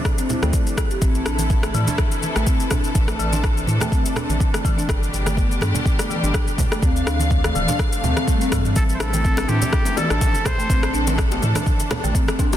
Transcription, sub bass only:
0.42 D2
1.01 A1
1.26 A1
1.74 A2
2.36 A1
2.95 A1
3.19 A1
3.67 A2
4.29 A1
4.89 G1
5.13 G1
5.62 G2
6.23 G1
6.82 D2
7.06 D2
7.55 D1
8.03 D2
8.52 G2
8.65 G2
8.76 A1
9.00 A1
9.49 A2
10.10 A1
10.70 A1
10.94 A1
11.42 A2
12.04 A1

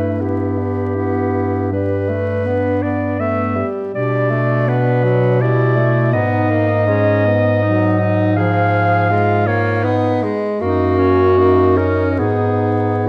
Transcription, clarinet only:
Already playing: B4
0.21 G4
1.73 B4
2.83 D5
3.20 E5
3.95 D5
4.69 B4
5.41 D5
6.13 D#5
8.37 F5
9.47 C#5
9.84 B4
10.61 F#4
11.77 A#4
12.11 A#4
12.19 G#4

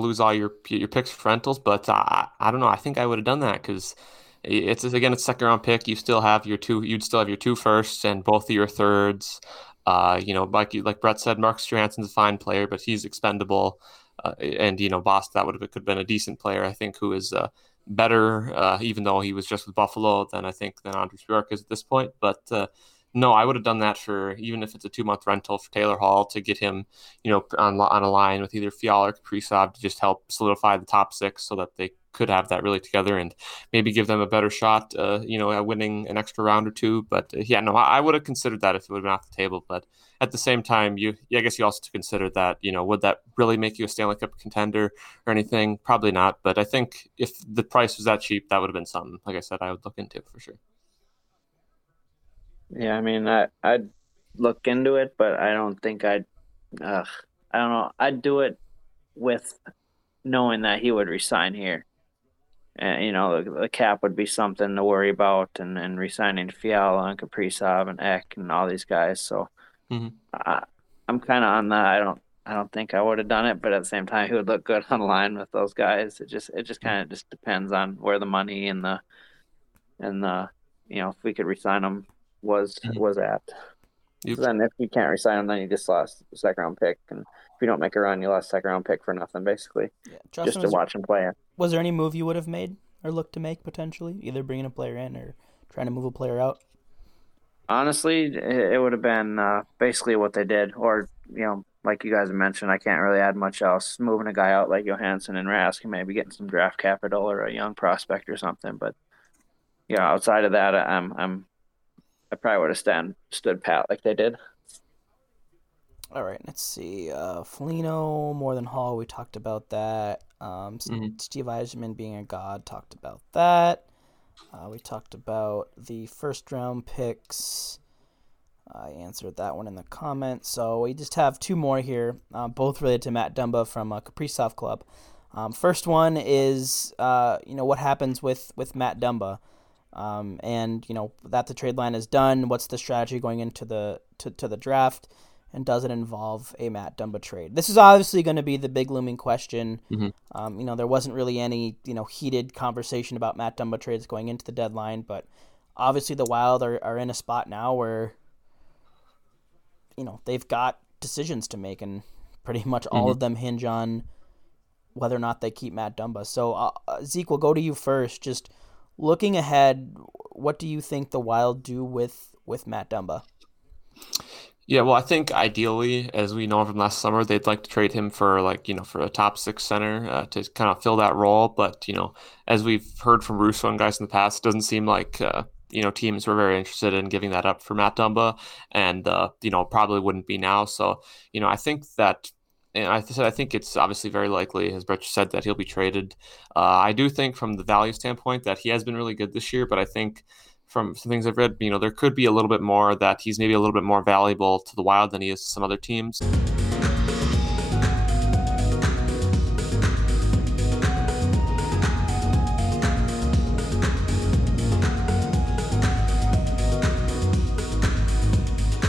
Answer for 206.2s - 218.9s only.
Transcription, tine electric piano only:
Already playing: A#3 F4 G#4
206.58 A#3 F4 A#4
206.72 A#3 F4 G#4
207.08 A#3 F4 A#4
207.33 B3 F#4 A#4
207.72 B3 F#4 A#4
208.08 B3 F#4 A#4
208.58 B3 F#4 B4
208.72 B3 F#4 A#4
209.08 B3 F#4 B4
209.33 B3 F#4 A#4
209.72 B3 F#4 A#4
210.08 B3 F#4 A#4
210.58 B3 F#4 B4
210.72 B3 F#4 A#4
211.08 B3 F#4 B4
211.33 A#3 F4 G#4
211.72 A#3 F4 G#4
212.08 A#3 F4 G#4
212.58 A#3 F4 A#4
212.72 A#3 F4 G#4
213.08 A#3 F4 A#4
213.33 A#3 F4 G#4
213.72 A#3 F4 G#4
214.08 A#3 F4 G#4
214.58 A#3 F4 A#4
214.72 A#3 F4 G#4
215.08 A#3 F4 A#4
215.33 B3 F#4 A#4
215.72 B3 F#4 A#4
216.08 B3 F#4 A#4
216.58 B3 F#4 B4
216.72 B3 F#4 A#4
217.08 B3 F#4 B4

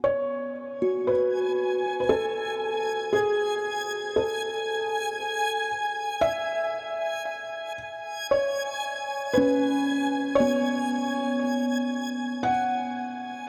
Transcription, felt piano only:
0.04 C#5
1.07 B4
2.00 B4
2.09 A4
3.13 G#4
4.16 A4
6.21 E5
8.31 C#5
9.33 B4
10.35 C#5
12.43 F#5

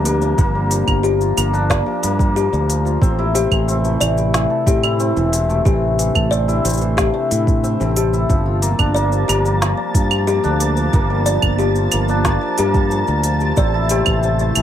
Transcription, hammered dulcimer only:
Already playing: F3 G3 C4 D4 F4
0.05 A#3
0.22 F3
0.38 A#3
0.55 G3
0.72 F3
1.04 F3
1.21 F4
1.37 A#3
1.53 D4
1.70 A#3
1.87 F3
2.03 A#3
2.19 G3
2.36 F3
2.69 F3
2.85 F4
3.02 C4
3.19 E4
3.34 C4
3.52 E3
3.68 C4
3.84 A3
4.01 E3
4.33 E3
4.50 A4
4.67 C4
4.84 E4
5.00 C4
5.16 E3
5.32 C4
5.49 A3
5.66 E3
5.99 E3
6.15 A4
6.31 C4
6.48 E4
6.65 C4
6.81 E3
6.98 C4
7.14 A3
7.31 E4
7.64 C4
7.80 C4
7.97 A4
8.13 E4
8.30 F3
8.46 F4
8.62 A#3
8.79 D4
8.95 A#3
9.12 F3
9.28 A#3
9.45 G3
9.61 F3
9.94 F3
10.11 F4
10.27 A#3
10.44 D4
10.60 A#3
10.77 F3
10.94 A#3
11.10 G3
11.27 F3
11.60 F3
11.76 F4
11.92 A#3
12.09 D4
12.26 A#3
12.43 F3
12.59 A#3
12.75 G3
12.92 F3
13.25 F3
13.41 F4
13.58 C4
13.74 E4
13.91 C4
14.07 E3
14.24 C4
14.40 A3
14.56 E3

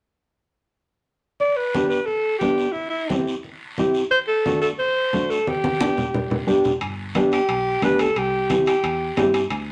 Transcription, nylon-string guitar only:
1.74 B3 D4 G4
2.42 B3 D4 G4
3.10 C4 E4 G4
3.79 C4 E4 G4
4.46 A3 D4 F#4
5.13 A3 D4 F#4
5.80 B3 D4 G4
6.47 B3 D4 G4 G5
7.15 B3 D4 G4
7.83 B3 D4 G4
8.50 C4 E4 G4
9.17 C4 E4 G4

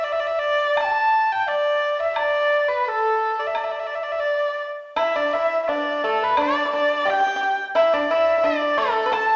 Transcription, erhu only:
0.03 D5
0.12 E5
0.19 D5
0.27 E5
0.39 D5
0.80 A5
1.32 G5
1.48 D5
1.99 E5
2.16 D5
2.68 B4
2.88 A4
3.39 D5
3.47 E5
3.56 D5
3.63 E5
3.71 D5
3.79 E5
3.86 D5
3.94 E5
4.03 D5
4.12 E5
4.20 D5
4.98 E5
5.16 D5
5.33 E5
5.63 E5
5.68 D5
6.04 A4
6.24 B4
6.41 D5
6.75 D5
7.09 G5
7.76 E5
7.93 D5
8.10 E5
8.45 D5
8.78 A4
9.13 A5

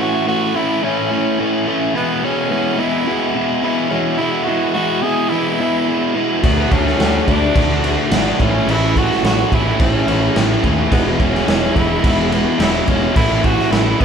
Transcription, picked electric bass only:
6.43 D2
6.71 D2
6.99 D2
7.28 D2
7.55 D2
8.11 G#1
8.40 A1
8.66 A1
9.23 A1
9.52 A1
9.80 A1
10.08 A1
10.36 A1
10.63 D#2
10.91 E1
11.20 E1
11.47 E1
11.76 E1
12.04 E1
12.60 E1
12.88 E1
13.16 A1
13.72 A1
14.01 A1

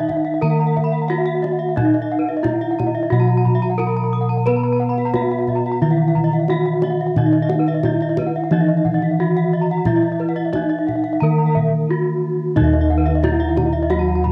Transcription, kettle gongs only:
Already playing: D#5
0.42 D#3
1.11 E4
1.78 D#4
2.45 E4
3.12 B2
3.79 E4
4.47 B4
5.13 E4
5.82 D#3
6.49 E4
7.17 D#4
7.84 E4
8.51 E3
9.19 E4
9.87 E4
10.54 E4
11.22 D#3
11.89 E4
12.56 D#4
12.61 D#2
13.23 E4

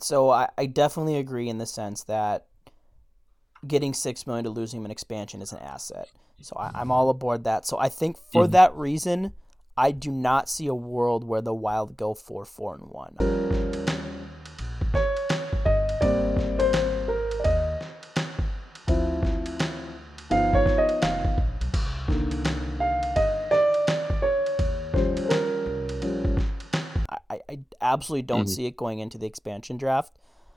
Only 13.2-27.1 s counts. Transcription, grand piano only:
Already playing: F3 G3 C#4 A#4
14.95 C#5
15.65 D#5
16.01 G3 A#3 C4 D5
16.59 C5
17.08 A#4
17.40 D5
17.44 D#5
18.87 F3 C4 E4
20.30 F3 B3 D#4 F5
20.55 C#5
20.78 D#5
21.02 F5
22.08 D3 D#3 A#3
22.80 F5
23.16 D#5
23.51 D5
24.22 C#5
24.93 F3 G3 C#4 C5
25.25 A#4 C5
26.02 F3 G3 C#4

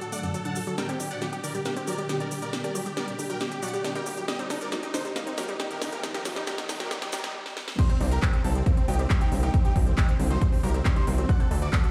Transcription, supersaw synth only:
0.01 A4
0.12 D5 F#5
0.23 A4
0.34 A4
0.45 F#5 A5
0.56 A4
0.67 A4
0.78 A#4 G5
0.89 G4
1.00 G4
1.11 D5 F#5
1.22 G4
1.33 G4
1.44 A#4 D5
1.55 G4
1.66 G4
1.76 G4
1.87 A#4 D5
1.98 G4
2.09 G4
2.20 A#4 D5
2.31 G4
2.42 A#4 D5
2.53 G4
2.64 A#4 D5
2.75 G4
2.86 G4
2.97 A#4 D5
3.08 G4
3.19 G4
3.30 A#4 G5
3.41 G4
3.52 G4
3.62 D5 F#5
3.73 G4
3.84 G4
3.95 A#4 G5
4.06 G4
4.17 G4
4.28 G4 D#5
4.39 D#4
4.50 D#4
4.61 A#4 D5
4.72 D#4
4.83 D#4
4.94 D#4 C5
5.05 D#4
5.16 D#4
5.27 D#4
5.38 G4 A#4
5.49 D#4
5.60 D#4
5.70 G4 A#4
5.81 D#4
5.92 G4 A#4
6.03 D#4
6.14 G4 A#4
6.25 D#4
6.36 D#4
6.47 G4 A#4
6.58 D#4
6.69 D#4
6.80 G4 A#4
6.91 D#4
7.02 D#4
7.13 G4 A#4
7.24 D#4
7.79 D#4 C5
7.90 C4
8.01 C4
8.11 G4 A#4
8.22 C4
8.33 C4
8.44 C4 A4
8.55 C4
8.66 C4
8.77 C4
8.88 D#4 G4
8.99 C4
9.10 C4
9.21 D#4 G4
9.32 C4
9.43 D#4 G4
9.54 C4
9.65 D#4 G4
9.76 C4
9.87 C4
9.98 D#4 G4
10.09 C4
10.20 C4
10.31 D#4 C5
10.52 C4
10.63 G4 A#4
10.74 C4
10.85 C4
10.96 D#4 C5
11.07 C4
11.18 C4
11.29 D5 F#5
11.40 A4
11.51 A4
11.62 F#4 D5
11.73 A4
11.84 A4

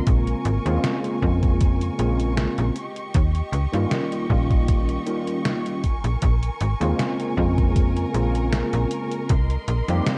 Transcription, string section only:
Already playing: A#4
0.07 G#5 C#6
2.77 G4 D#5
5.85 A#4 G#5
9.30 D#5 C6

